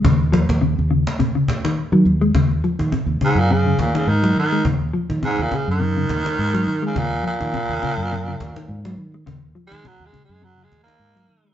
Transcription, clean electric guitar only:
X:1
M:4/4
L:1/16
Q:"Swing 16ths" 1/4=104
K:Ebdor
V:1 name="Clean electric guitar" clef=bass
D,2 F,2 C,2 D,2 C, D,2 E,2 G,2 A, | D,2 F,2 C,2 D,2 C, D,2 E,2 G,2 A, | D,2 F,2 C,2 D,2 C, D,2 E,2 G,2 A, | D,2 F,2 C,2 D,2 C, D,2 E,2 G,2 z |
D,2 F,2 C,2 D,2 C, D,2 E,2 G,2 A, |]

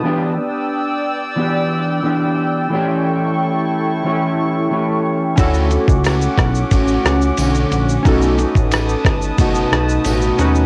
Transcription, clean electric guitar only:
X:1
M:4/4
L:1/8
Q:1/4=90
K:D
V:1 name="Clean electric guitar"
[E,B,DG] [B,DG]3 [E,B,DG]2 [E,B,DG]2 | [E,A,CG]4 [E,A,CG]2 [E,A,CG]2 | [D,A,CF] [A,CF]3 [A,CF]2 [D,A,CF]2 | [B,,A,^DF] [A,DF]3 [B,,A,DF]2 [B,,A,DF]2 |]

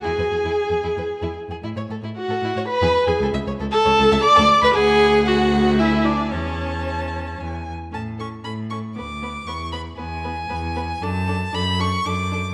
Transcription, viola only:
X:1
M:3/4
L:1/16
Q:1/4=115
K:A
V:1 name="Viola"
G8- G2 z2 | z4 F4 B3 G | z4 A4 d3 B | G4 F4 E2 D2 |
C8 z4 | C2 C2 C2 C2 B,2 B,2 | B,2 B,2 B,2 B,2 B,2 B,2 | D2 D2 D2 D2 D2 D2 |]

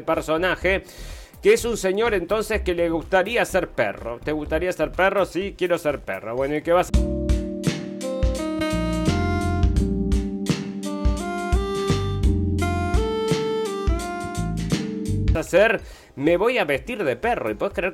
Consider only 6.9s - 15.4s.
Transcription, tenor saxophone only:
X:1
M:4/4
L:1/16
Q:"Swing 16ths" 1/4=85
K:Fdor
V:1 name="Tenor saxophone"
z6 C2 E E3 F3 z | z6 D2 F2 G4 z2 | F2 =A4 G F4 z4 z |]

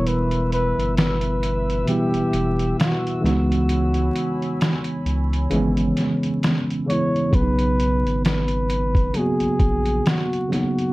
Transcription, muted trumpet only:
X:1
M:4/4
L:1/8
Q:"Swing 16ths" 1/4=66
K:B
V:1 name="Muted trumpet"
B B B2 =G2 F F- | F3 z4 c | B2 B2 G2 F F |]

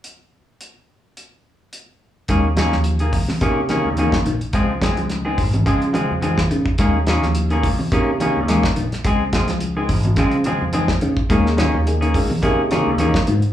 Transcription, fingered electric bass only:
X:1
M:4/4
L:1/16
Q:"Swing 16ths" 1/4=107
K:Dblyd
V:1 name="Fingered electric bass" clef=bass
z16 | E,,3 E,,3 D,, z C,3 E,,2 z B,,, z | D,,2 z D,,3 A,,,2 D,2 z F,,2 z D, z | E,,3 E,,3 D,, z C,3 E,,2 z B,,, z |
D,,2 z D,,3 A,,,2 D,2 z F,,2 z D, z | E,,3 E,,3 D,, z C,3 E,,2 z A,, z |]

